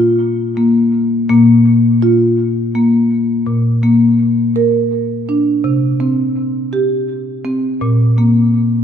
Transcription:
0.00 1.25 A#2 medium
0.00 0.57 F4 medium
0.57 1.28 A#3 medium
1.29 3.43 A#2 medium
1.29 2.02 A#3 medium
2.02 2.75 F4 medium
2.75 3.47 A#3 medium
3.46 5.60 A#2 medium
3.83 4.56 A#3 medium
4.56 5.29 A#4 medium
5.29 5.65 D4 medium
5.64 7.78 C3 medium
6.00 6.73 C4 medium
6.73 7.46 G4 medium
7.45 7.82 C4 medium
7.81 8.83 A#2 medium
8.18 8.83 A#3 medium

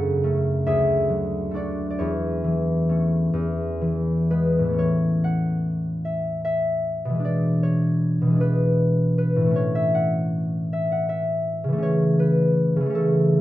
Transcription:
0.00 0.70 F#2 medium
0.00 0.71 C#3 soft
0.00 1.54 F#4 medium
0.00 3.40 A4 medium
0.00 0.70 C#5 medium
0.00 2.04 F#5 medium
0.24 1.51 A3 soft
0.24 0.70 C#4 soft
0.66 2.03 D2 medium
0.66 2.03 G#4 medium
0.66 2.18 E5 medium
1.09 2.03 F#3 soft
1.51 2.88 A3 soft
1.51 2.03 D4 soft
1.51 2.04 F#4 soft
1.56 1.89 D5 medium
1.90 2.05 D5 soft
1.99 3.32 E2 soft
1.99 5.90 E4 soft
1.99 3.38 C#5 medium
2.44 3.38 E3 soft
2.89 3.39 A3 soft
2.89 3.39 C#4 soft
3.33 4.83 E2 soft
3.81 4.63 E3 soft
4.30 4.84 G#3 soft
4.30 4.84 B3 soft
4.30 4.83 B4 medium
4.59 7.16 A2 soft
4.64 7.08 E3 soft
4.68 7.21 A3 soft
4.73 7.23 C#4 soft
4.79 7.26 C#5 medium
5.24 6.60 F#5 medium
6.05 6.43 E5 medium
6.45 9.74 E5 medium
7.05 8.20 B2 soft
7.10 8.25 E3 soft
7.14 8.30 G#3 soft
7.20 8.35 D4 soft
7.25 9.59 D5 medium
7.63 8.94 C#5 medium
8.22 9.50 B2 soft
8.26 9.40 E3 soft
8.31 9.54 G#3 soft
8.36 9.57 D4 soft
8.40 9.17 B4 medium
9.18 9.59 B4 medium
9.36 11.76 A2 soft
9.41 11.67 E3 soft
9.46 11.71 A3 soft
9.50 11.77 C#4 soft
9.56 11.81 C#5 medium
9.75 10.08 E5 medium
9.95 10.91 F#5 medium
10.73 11.08 E5 medium
10.92 11.23 F#5 medium
11.09 13.40 E5 medium
11.64 12.75 C#3 soft
11.68 12.79 E3 soft
11.73 12.84 A3 soft
11.78 12.89 C#4 soft
11.83 13.40 C#5 medium
12.19 13.40 B4 medium
12.76 13.40 C#3 medium
12.80 13.40 E3 soft
12.86 13.40 A3 soft
12.90 13.40 C#4 soft
12.95 13.40 A4 medium

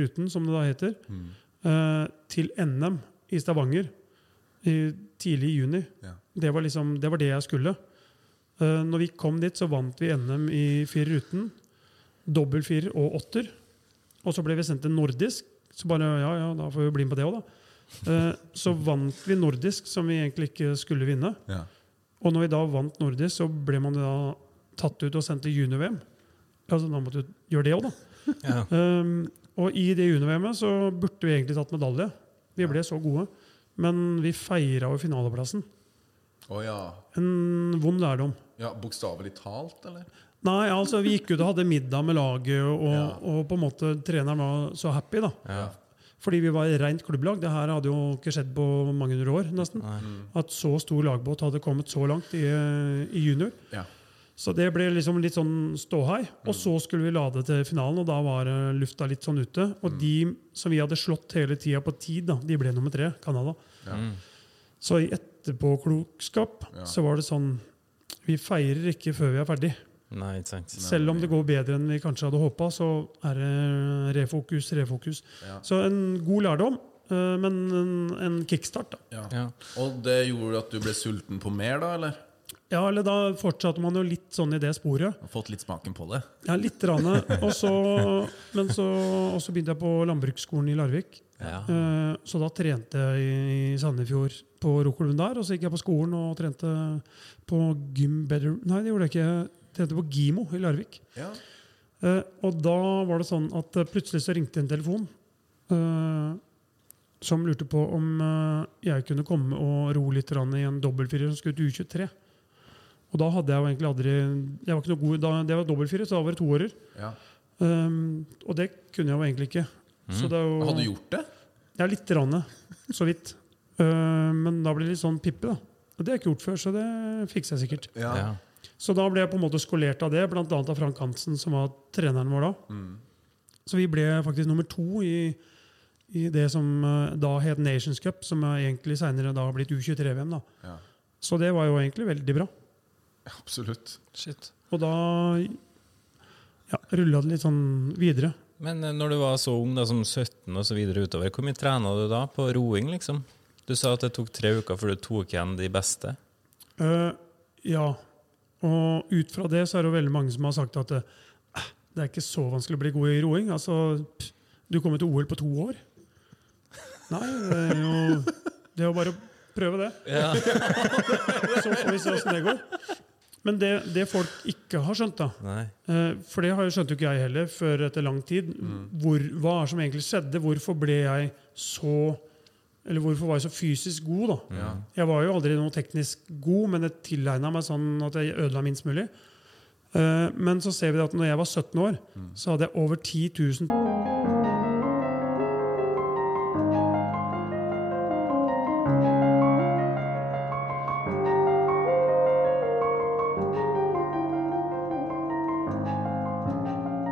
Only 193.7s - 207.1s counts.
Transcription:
193.70 194.20 F2 soft
193.70 193.87 A#3 medium
193.70 194.27 G#4 soft
193.70 194.26 D#5 soft
193.70 194.27 F5 soft
193.70 194.06 G#5 soft
193.85 194.04 G#3 medium
193.85 194.05 G5 soft
194.05 194.25 C4 medium
194.05 194.24 G#5 soft
194.24 196.50 G1 medium
194.24 194.45 A#3 medium
194.44 194.64 G#3 medium
194.44 194.75 A#5 soft
194.63 194.83 A#3 medium
194.63 194.94 E5 soft
194.82 195.02 C#4 medium
194.82 195.13 C6 soft
195.01 195.41 C4 medium
195.01 195.32 E5 soft
195.22 195.40 C#5 soft
195.39 195.79 G#4 medium
195.39 195.70 E5 soft
195.59 195.89 C5 soft
195.77 196.54 G4 medium
195.77 196.08 E5 soft
195.97 196.27 C6 soft
196.16 196.35 A#5 soft
196.35 196.54 C6 soft
196.54 198.80 G#1 medium
196.54 197.04 D#4 medium
196.74 197.05 G#5 soft
196.94 197.24 F5 soft
197.14 197.44 C6 soft
197.33 198.11 F4 medium
197.33 197.63 F5 soft
197.52 197.71 D#5 soft
197.72 198.02 F5 soft
197.91 198.21 C5 soft
198.09 198.31 D#4 medium
198.09 198.40 F5 soft
198.29 198.49 C#4 medium
198.29 198.59 C6 soft
198.48 198.66 C4 medium
198.48 198.66 A#5 soft
198.67 198.87 D#4 medium
198.67 198.85 C6 soft
198.85 201.03 C#2 medium
198.85 199.61 C#4 medium
199.04 199.33 G#5 soft
199.22 199.51 F5 soft
199.42 199.71 C#6 soft
199.59 199.96 F4 medium
199.59 199.89 F5 soft
199.78 199.96 D#5 soft
199.97 200.26 F5 soft
200.15 200.44 C#5 soft
200.34 200.62 F5 soft
200.52 200.81 C#6 soft
200.70 200.88 C6 soft
200.88 201.06 C#6 soft
201.06 203.32 G1 medium
201.06 201.88 G4 medium
201.26 201.59 A#5 soft
201.47 201.79 F5 soft
201.68 201.99 C#6 soft
201.87 202.64 C5 medium
201.87 202.18 F5 soft
202.08 202.26 D#5 soft
202.26 202.55 F5 soft
202.45 202.74 C#5 soft
202.62 203.36 A#4 medium
202.62 202.92 F5 soft
202.81 203.11 C#6 soft
203.00 203.18 C6 soft
203.19 203.37 C#6 soft
203.36 205.62 G1 soft
203.36 203.57 G4 medium
203.56 203.76 G#4 medium
203.56 203.86 A#5 soft
203.75 203.95 G4 medium
203.75 204.05 G5 soft
203.94 204.15 F4 medium
203.94 204.25 C6 soft
204.13 204.53 E4 medium
204.13 204.44 G5 soft
204.33 204.51 F5 soft
204.51 204.91 F4 medium
204.51 204.82 G5 soft
204.71 205.01 C5 soft
204.90 204.98 E4 medium
204.90 205.21 G5 soft
204.97 205.05 C#4 soft
205.03 205.69 E4 medium
205.10 205.40 C6 soft
205.30 205.48 A#5 soft
205.48 205.67 C6 soft
205.67 206.43 G#1 soft
205.67 206.47 C4 medium
205.86 206.17 G#5 soft
206.05 206.37 F5 soft
206.26 206.45 C6 soft
206.45 207.12 A#1 soft
206.45 207.12 C#4 medium
206.65 206.98 G5 soft
206.86 207.12 F5 soft
207.06 207.12 A#5 soft

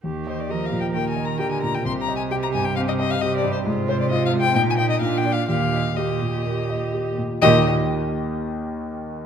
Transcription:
0.04 0.92 D#2 soft
0.04 0.52 D#3 soft
0.04 0.52 G4 soft
0.27 0.42 C5 soft
0.27 0.63 D#5 soft
0.40 0.52 D5 soft
0.49 0.96 F3 soft
0.49 0.85 G4 soft
0.49 1.85 A#4 soft
0.49 0.67 D#5 medium
0.66 0.80 F5 soft
0.72 1.08 A#2 soft
0.80 0.86 G5 soft
0.94 1.42 D#3 soft
0.94 1.31 A#3 soft
0.94 1.09 G5 medium
1.09 1.27 G#5 medium
1.17 1.54 D#5 soft
1.25 1.39 A#5 medium
1.39 1.85 D3 soft
1.39 1.76 G4 soft
1.39 1.51 G5 medium
1.51 1.62 G#5 medium
1.62 1.86 A#2 soft
1.62 1.76 A#5 medium
1.74 1.85 G5 medium
1.85 2.74 C2 soft
1.85 3.20 C3 medium
1.85 2.31 G4 soft
1.85 1.92 C6 medium
2.01 2.16 A#5 medium
2.08 2.45 D#5 soft
2.16 2.22 G#5 medium
2.31 2.68 G4 soft
2.31 2.77 G4 soft
2.31 2.36 G5 medium
2.43 2.47 A#5 medium
2.53 2.91 G2 soft
2.53 2.66 G#5 medium
2.65 2.75 G5 medium
2.76 3.13 C4 soft
2.76 3.21 G4 soft
2.76 2.81 F5 medium
2.88 2.93 D#5 medium
2.99 3.12 D#5 medium
2.99 3.36 D#5 soft
3.11 3.22 F5 medium
3.21 3.66 C3 medium
3.21 3.66 G4 medium
3.21 3.58 G4 soft
3.21 3.36 D#5 medium
3.37 3.52 D5 medium
3.44 3.67 G2 soft
3.52 3.58 C5 medium
3.66 4.53 G#2 medium
3.66 4.57 C3 medium
3.66 4.57 F4 medium
3.88 3.99 C5 medium
3.88 4.25 C5 medium
4.00 4.10 D5 medium
4.10 4.47 F4 medium
4.10 4.25 D#5 medium
4.26 4.32 F5 medium
4.34 4.56 G#3 soft
4.40 4.55 G5 medium
4.55 4.99 A#2 medium
4.55 5.01 A#2 medium
4.55 5.03 D#4 soft
4.55 4.61 G5 medium
4.70 4.73 G#5 medium
4.77 4.99 D#4 soft
4.77 5.00 D#5 soft
4.77 4.89 G5 medium
4.90 5.01 D#5 medium
5.01 5.47 A#2 medium
5.01 5.48 A#2 medium
5.01 5.48 D4 soft
5.01 5.19 F5 medium
5.17 5.34 G5 medium
5.25 5.47 F4 soft
5.25 5.47 D5 soft
5.33 5.48 F5 medium
5.48 6.43 D#2 soft
5.48 5.96 A#2 soft
5.48 5.96 G4 soft
5.48 5.98 F5 medium
5.73 6.12 D#5 soft
5.97 7.18 A#2 soft
5.97 7.18 G4 soft
5.97 6.36 G4 soft
5.97 7.18 D#5 medium
6.22 6.60 A#2 soft
6.46 6.84 A#3 soft
6.70 7.08 D#5 soft
6.94 7.33 G4 soft
7.18 7.42 A#2 soft
7.42 7.69 D#2 medium
7.42 7.69 A#2 medium
7.42 7.69 D#3 medium
7.42 7.69 A#3 medium
7.42 7.69 G4 medium
7.42 7.69 D#5 loud
7.42 7.69 D#5 medium
7.42 7.69 G5 medium

